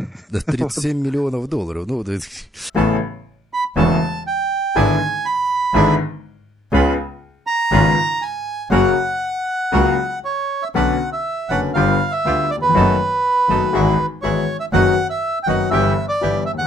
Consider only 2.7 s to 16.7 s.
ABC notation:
X:1
M:4/4
L:1/16
Q:1/4=121
K:Bm
V:1 name="Bandoneon"
z6 b2 a4 g4 | ^g4 b6 z6 | z6 ^a6 ^g4 | f12 c3 e |
f3 e3 f2 =f3 e3 d B- | B8- B3 z c3 e | f3 e2- e/2 g/2 f2 e3 d3 e f |]
V:2 name="Bandoneon"
[B,CA]2 z6 [B,CA]2 z6 | [DE^G]2 z6 [DEG]2 z6 | [C^EB]2 z6 [CEB]2 z6 | [CF^A]2 z6 [CFA]2 z6 |
[CDB]2 z4 [CDB]2 [B,=FG]2 z2 [B,FG]2 z2 | [B,^DA]2 z4 [B,DA]2 [^G,EF]2 z2 [G,EF]2 z2 | [B,^DF]2 z4 [B,DF]2 [B,EG]2 z2 [B,EG]2 z2 |]
V:3 name="Grand piano" clef=bass
[A,,,A,,C,A,B,E]2 z6 [E,,,E,,C,A,B,E]2 z6 | [^G,,,^G,,D,^G,B,E]2 z6 [G,,,G,,D,G,B,E]2 z6 | [C,,C,^G,B,^E]2 z6 [^G,,,^G,,C,G,B,E]2 z6 | [F,,C,F,^A,F]2 z6 [C,,C,F,A,F]2 z6 |
[B,,,B,,D,B,CF]2 z4 [F,,,F,,D,B,CF]2 [G,,,G,,D,G,B,=F]2 z2 [D,,D,G,B,F]2 z/2 ^D,,/2 E,,/2 =F,,/2 | [F,,^D,F,A,B,F]2 z4 [F,,D,F,A,B,F]2 [^G,,,^G,,E,^G,B,F]2 z2 [G,,,G,,E,G,B,F]2 z2 | [F,,^D,F,B,F]2 z4 [F,,D,F,B,F]2 [G,,,G,,E,G,B,G]2 z2 [G,,,G,,E,G,B,G]2 z/2 ^D,,/2 E,,/2 z/2 |]
V:4 name="Double bass" clef=bass
A,,,2 z6 E,,,2 z6 | ^G,,,2 z6 G,,,2 z6 | C,,2 z6 ^G,,,2 z6 | F,,,2 z6 C,,2 z6 |
B,,,2 z4 F,,,2 G,,,2 z2 D,,2 z2 | F,,,2 z4 F,,,2 ^G,,,2 z2 G,,,2 z2 | F,,,2 z4 F,,,2 G,,,2 z2 G,,,2 z2 |]